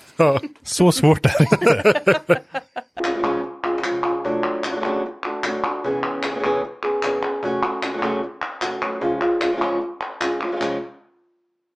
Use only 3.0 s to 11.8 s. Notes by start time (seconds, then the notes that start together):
3.03 G#3 C#4 F4, cajon slap, clap
3.14 F3 G#3 C#4 F4
3.19 F3 G#3 C#4 F4
3.23 C#3 F3 G#3 C#4 F4, cajon bass
3.43 muted nylon-string guitar stroke
3.63 G#3 C#4 F4, cajon slap
3.78 cajon slap
3.83 F3 G#3 C#4 F4, clap
3.92 cajon bass
4.03 G#3 C#4 F4, cajon bass, clap
4.24 F#3 A3 D4 F#4, cajon bass
4.45 cajon slap
4.64 A3 D4 F#4, cajon slap, clap
4.71 F#3 A3 D4 F#4
4.76 F#3 A3 D4 F#4
4.80 F#3 A3 D4 F#4
4.85 C#3 F#3 A3 D4 F#4, cajon bass, cajon slap
5.05 muted nylon-string guitar stroke
5.25 A3 D4 F#4
5.43 F#3 A3 D4 F#4, cajon slap, clap
5.64 A3 D4 F#4, clap
5.84 C#3 E3 B3 C#4 G#4, cajon bass
6.04 cajon slap
6.23 B3 C#4 G#4, cajon slap, clap
6.30 E3 B3 C#4 G#4
6.35 E3 B3 C#4 G#4
6.39 E3 B3 C#4 G#4
6.44 C#3 E3 B3 C#4 G#4, cajon bass
6.64 muted nylon-string guitar stroke
6.83 B3 C#4 G#4
7.03 E3 B3 C#4 G#4, cajon slap, clap
7.23 B3 C#4 G#4, cajon slap, clap
7.43 C#3 F#3 A3 C#4 F#4, cajon bass
7.63 A3 C#4 F#4, cajon slap
7.82 A3 C#4 F#4, cajon slap, clap
7.93 F#3 A3 C#4 F#4
7.98 F#3 A3 C#4 F#4
8.02 C#3 F#3 A3 C#4 F#4, cajon bass
8.23 muted nylon-string guitar stroke
8.61 A3 C#4 F#4, cajon bass, cajon slap, clap
8.82 F#3 A3 C#4 F#4, cajon slap, clap
9.00 C#3 F3 G#3 C#4 F4, cajon bass
9.21 G#3 C#4 F4
9.41 G#3 C#4 F4, cajon slap, clap
9.52 F3 G#3 C#4 F4
9.56 F3 G#3 C#4 F4
9.61 C#3 F3 G#3 C#4 F4, cajon bass, cajon slap, clap
9.81 muted nylon-string guitar stroke
10.21 G#3 C#4 F4, cajon slap, clap
10.41 F3 G#3 C#4 F4, cajon slap, clap
10.47 F3 G#3 C#4 F4
10.52 F3 G#3 C#4 F4
10.56 F3 G#3 C#4 F4
10.60 C#3 F3 G#3 C#4 F4, cajon bass, clap